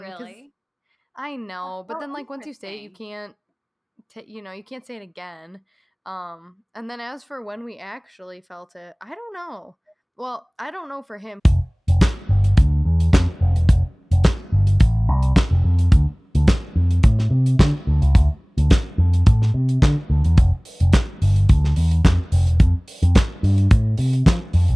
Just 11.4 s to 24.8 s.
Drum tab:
HH |x--xx--xx--xx--x|x--xx--xx--xx--x|x--xx--xx--xx--x|x--xx--xx--xx--x|
CP |----x-------x---|----x-------x---|----x-------x---|----x-------x---|
SD |----o-------o---|----o-------o---|----o----o--o---|----o----o--o---|
BD |o---o---o---o---|o---o---o---o---|o---o---o---o---|o---o---o---o---|

HH |x-oxx-oxx-oxx-ox|x-oxx-oxx-oxx-ox|
CP |----x-------x---|----x-------x---|
SD |----o----o--o---|----o-------o---|
BD |o---o---o---o---|o---o---o---o---|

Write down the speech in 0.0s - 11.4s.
Really? I know, but then like once you say it, you can't, t- you know, you can't say it again. Um, and then as for when we actually felt it, I don't know. Well, I don't know for him.